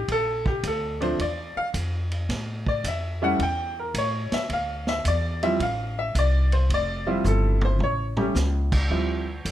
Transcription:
0.08 0.62 A#1 medium
0.08 0.47 A4 loud
0.08 kick soft
0.08 ride medium
0.46 0.64 G4 medium
0.46 kick medium
0.63 1.17 D2 medium
0.63 1.02 A4 medium
0.63 kick soft
0.63 hi-hat pedal soft
0.63 ride medium
1.00 1.17 F3 medium
1.00 1.17 A3 medium
1.00 1.17 C4 medium
1.00 1.17 D4 medium
1.00 1.19 C5 medium
1.00 ride soft
1.19 1.54 E2 medium
1.19 1.56 D5 medium
1.19 kick soft
1.19 ride medium
1.56 1.68 F5 loud
1.56 muted upright bass stroke soft
1.74 2.27 F2 loud
1.74 kick soft
1.74 hi-hat pedal medium
1.74 ride medium
2.12 ride soft
2.29 2.83 A2 medium
2.29 kick soft
2.29 snare soft
2.29 ride medium
2.66 2.85 D5 medium
2.66 kick medium
2.84 3.37 F2 medium
2.84 kick soft
2.84 hi-hat pedal medium
2.84 ride medium
2.88 3.22 E5 medium
3.22 3.38 G3 medium
3.22 3.38 A3 medium
3.22 3.38 C#4 medium
3.22 3.38 E4 medium
3.22 3.40 F#5 loud
3.39 3.93 E2 medium
3.39 3.77 G5 medium
3.39 kick soft
3.39 ride medium
3.80 3.95 A#4 medium
3.94 4.29 A2 loud
3.94 kick soft
3.94 hi-hat pedal medium
3.94 ride medium
3.98 4.33 C#5 medium
4.31 4.50 E5 medium
4.31 muted upright bass stroke soft
4.31 snare medium
4.31 ride medium
4.50 5.03 D2 medium
4.50 4.88 F5 medium
4.50 kick soft
4.50 ride medium
4.87 5.05 E5 medium
4.87 snare medium
5.05 5.58 E2 loud
5.05 5.42 D5 medium
5.05 kick soft
5.05 hi-hat pedal medium
5.05 ride medium
5.43 5.58 F3 medium
5.43 5.58 G3 medium
5.43 5.58 C4 medium
5.43 5.58 E4 medium
5.43 5.60 E5 medium
5.43 ride soft
5.60 6.13 A1 medium
5.60 5.97 F5 medium
5.60 kick soft
5.60 ride medium
5.99 6.15 E5 medium
6.15 6.68 C2 medium
6.15 6.53 D5 medium
6.15 kick soft
6.15 hi-hat pedal medium
6.15 ride medium
6.52 6.70 C5 medium
6.52 ride medium
6.70 7.23 F1 medium
6.70 kick soft
6.70 ride medium
6.74 7.08 D5 loud
7.07 7.76 F3 medium
7.07 7.76 G3 medium
7.07 7.76 C4 medium
7.07 7.76 E4 medium
7.07 7.25 F4 medium
7.24 7.78 G1 loud
7.24 7.62 A4 medium
7.24 hi-hat pedal medium
7.24 high tom soft
7.61 7.80 C5 medium
7.61 high tom medium
7.79 8.33 A1 medium
7.79 mid tom medium
7.84 8.05 C#5 medium
8.17 8.33 G3 medium
8.17 8.33 A3 medium
8.17 8.33 C#4 medium
8.17 8.33 G4 medium
8.17 mid tom loud
8.35 8.88 C#2 loud
8.35 snare medium
8.35 hi-hat pedal medium
8.72 kick medium
8.72 crash medium
8.90 9.43 D2 medium
8.90 9.24 F3 medium
8.90 9.24 G3 medium
8.90 9.24 C4 soft
8.90 9.24 E4 medium
8.90 kick soft
9.45 9.51 F2 medium
9.45 kick soft
9.45 hi-hat pedal medium
9.45 ride medium

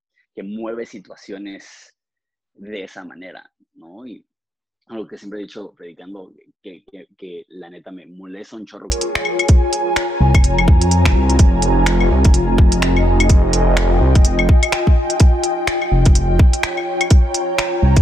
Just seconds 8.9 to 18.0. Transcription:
8.90 18.01 F4 medium
8.90 9.13 G#4 medium
8.90 11.39 C#5 medium
8.90 15.20 G#5 medium
8.90 closed hi-hat medium
9.01 closed hi-hat medium
9.15 finger snap loud
9.25 claves medium
9.30 12.72 A#5 medium
9.39 closed hi-hat soft
9.39 claves medium
9.48 kick loud
9.48 closed hi-hat medium
9.73 closed hi-hat medium
9.96 finger snap loud
9.96 closed hi-hat medium
10.20 10.33 C2 medium
10.34 10.69 F1 medium
10.34 kick loud
10.34 closed hi-hat soft
10.34 claves medium
10.44 closed hi-hat medium
10.58 claves medium
10.68 11.07 F2 medium
10.68 kick loud
10.81 closed hi-hat medium
10.91 closed hi-hat medium
11.05 11.15 D#1 medium
11.05 finger snap loud
11.05 kick medium
11.15 11.38 C2 medium
11.30 closed hi-hat soft
11.39 12.09 F1 loud
11.39 kick loud
11.39 closed hi-hat medium
11.62 closed hi-hat medium
11.84 16.03 D#5 medium
11.84 finger snap loud
11.84 closed hi-hat medium
12.00 claves soft
12.11 12.24 C2 medium
12.24 12.57 F1 medium
12.24 kick loud
12.24 closed hi-hat soft
12.34 closed hi-hat medium
12.58 14.00 F1 loud
12.58 kick loud
12.72 closed hi-hat medium
12.77 18.01 G5 medium
12.82 finger snap loud
12.82 closed hi-hat medium
12.96 claves soft
13.20 closed hi-hat soft
13.20 claves medium
13.29 kick loud
13.29 closed hi-hat medium
13.53 closed hi-hat medium
13.77 finger snap loud
13.77 closed hi-hat medium
14.01 14.14 C2 medium
14.15 14.47 F1 medium
14.15 kick loud
14.15 closed hi-hat soft
14.25 closed hi-hat medium
14.39 claves medium
14.49 kick loud
14.63 closed hi-hat medium
14.63 claves medium
14.72 finger snap loud
14.72 closed hi-hat medium
14.87 kick medium
15.10 closed hi-hat soft
15.20 kick loud
15.20 closed hi-hat medium
15.44 closed hi-hat medium
15.67 finger snap loud
15.67 closed hi-hat medium
15.82 claves soft
15.88 16.05 F1 medium
15.88 18.01 C#5 medium
16.05 16.38 F1 medium
16.05 kick loud
16.05 closed hi-hat soft
16.15 closed hi-hat medium
16.39 kick loud
16.53 closed hi-hat medium
16.63 finger snap loud
16.63 closed hi-hat medium
16.77 18.01 A#5 medium
16.77 claves soft
17.01 closed hi-hat soft
17.01 claves medium
17.10 kick loud
17.10 closed hi-hat medium
17.34 closed hi-hat medium
17.58 finger snap loud
17.58 closed hi-hat medium
17.82 17.95 C2 medium
17.96 18.01 F1 medium
17.96 kick loud
17.96 closed hi-hat soft

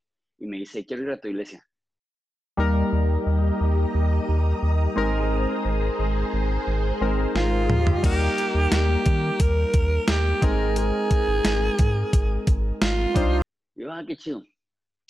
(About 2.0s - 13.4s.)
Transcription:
2.57 2.83 D#2 medium
2.57 4.93 G3 medium
2.57 4.93 A#3 medium
2.57 4.94 D#4 medium
2.57 4.95 G4 medium
2.57 4.94 A#4 medium
2.57 4.95 D#5 medium
2.57 8.00 A#5 medium
2.57 8.00 D#6 medium
2.93 3.17 D#2 medium
3.27 3.51 D#2 medium
3.61 3.85 D#2 medium
3.95 4.19 D#2 loud
4.29 4.54 D#2 medium
4.63 4.87 D#2 medium
4.96 5.46 G#1 medium
4.96 6.97 G#3 medium
4.96 6.97 C4 medium
4.96 6.98 D#4 medium
4.96 7.68 G#4 medium
4.96 6.98 A#4 medium
4.96 7.68 C5 medium
5.65 5.90 G#1 medium
5.99 6.24 G#1 medium
6.33 6.58 G#1 medium
6.67 6.92 G#1 medium
7.01 7.26 G#1 medium
7.01 7.70 G#3 medium
7.01 7.70 C4 soft
7.01 7.70 D#4 soft
7.01 7.70 A#4 medium
7.35 7.71 G#1 medium
7.35 8.01 F4 medium
7.35 snare medium
7.69 7.94 D#2 medium
7.69 8.04 G4 medium
7.69 8.04 D#5 medium
7.69 mid tom medium
7.87 floor tom medium
8.03 8.28 D#2 loud
8.03 10.38 G3 medium
8.03 10.39 A#3 medium
8.03 10.39 D#4 medium
8.03 8.69 G4 medium
8.03 10.39 A#4 medium
8.03 kick loud
8.03 closed hi-hat medium
8.03 crash medium
8.38 closed hi-hat medium
8.55 8.67 D#2 medium
8.72 8.97 D#2 loud
8.72 9.42 G4 medium
8.72 snare loud
8.72 closed hi-hat medium
9.06 9.31 D#3 medium
9.06 kick medium
9.06 closed hi-hat medium
9.40 9.65 D#2 loud
9.40 10.11 A#4 medium
9.40 kick medium
9.40 closed hi-hat loud
9.74 9.99 D#2 loud
9.74 kick medium
9.74 closed hi-hat medium
10.08 10.33 D#2 loud
10.08 10.46 G4 medium
10.08 snare loud
10.08 closed hi-hat medium
10.42 10.92 G#1 medium
10.42 13.11 G#3 medium
10.42 13.11 C4 medium
10.42 13.12 D#4 medium
10.42 10.78 G#4 medium
10.42 13.12 A#4 medium
10.42 kick loud
10.42 closed hi-hat medium
10.76 12.51 G#4 loud
10.76 closed hi-hat medium
11.11 kick medium
11.11 closed hi-hat medium
11.28 11.40 G#1 medium
11.45 11.69 G#1 loud
11.45 snare loud
11.45 closed hi-hat medium
11.79 12.04 G#2 medium
11.79 kick medium
11.79 closed hi-hat medium
12.13 12.38 G#1 loud
12.13 kick medium
12.13 closed hi-hat loud
12.47 12.72 G#1 loud
12.47 kick medium
12.47 closed hi-hat medium
12.82 13.06 G#1 loud
12.82 13.42 F4 medium
12.82 snare loud
12.82 closed hi-hat medium
13.14 13.42 C2 medium
13.14 13.42 G3 medium
13.14 13.42 D4 medium
13.14 13.42 D#4 medium
13.14 13.42 C5 medium
13.14 kick loud
13.14 closed hi-hat medium

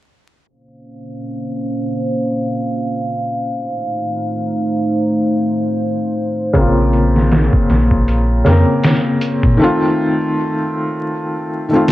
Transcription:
0.49 3.50 A#3 medium
0.49 3.49 C#4 medium
0.49 3.49 C5 medium
0.49 9.56 F5 medium
3.53 6.53 A3 medium
3.53 6.53 D#4 medium
3.53 9.56 C5 medium
6.53 7.49 A#1 medium
6.53 8.40 C#3 medium
6.53 9.56 A#3 medium
6.53 8.42 A#3 medium
6.53 kick loud
6.53 closed hi-hat medium
6.58 8.43 C4 medium
6.58 8.44 F4 medium
6.93 closed hi-hat medium
7.16 snare soft
7.31 snare loud
7.31 closed hi-hat medium
7.53 kick medium
7.70 8.43 A#1 medium
7.70 snare soft
7.70 closed hi-hat medium
7.91 kick medium
8.08 closed hi-hat medium
8.45 8.65 F2 medium
8.45 9.55 C#3 medium
8.45 9.56 A#3 medium
8.45 9.57 C4 medium
8.45 snare soft
8.45 closed hi-hat medium
8.51 9.58 A#4 medium
8.83 snare loud
8.83 closed hi-hat medium
9.21 closed hi-hat medium
9.43 9.58 A#2 medium
9.43 kick medium
9.57 11.65 D#3 medium
9.57 11.66 A3 medium
9.62 11.67 C4 medium
9.62 11.68 F4 medium
11.69 11.92 D#3 medium
11.69 11.92 A3 medium
11.73 11.92 C4 medium
11.73 11.92 F4 medium
11.88 snare medium

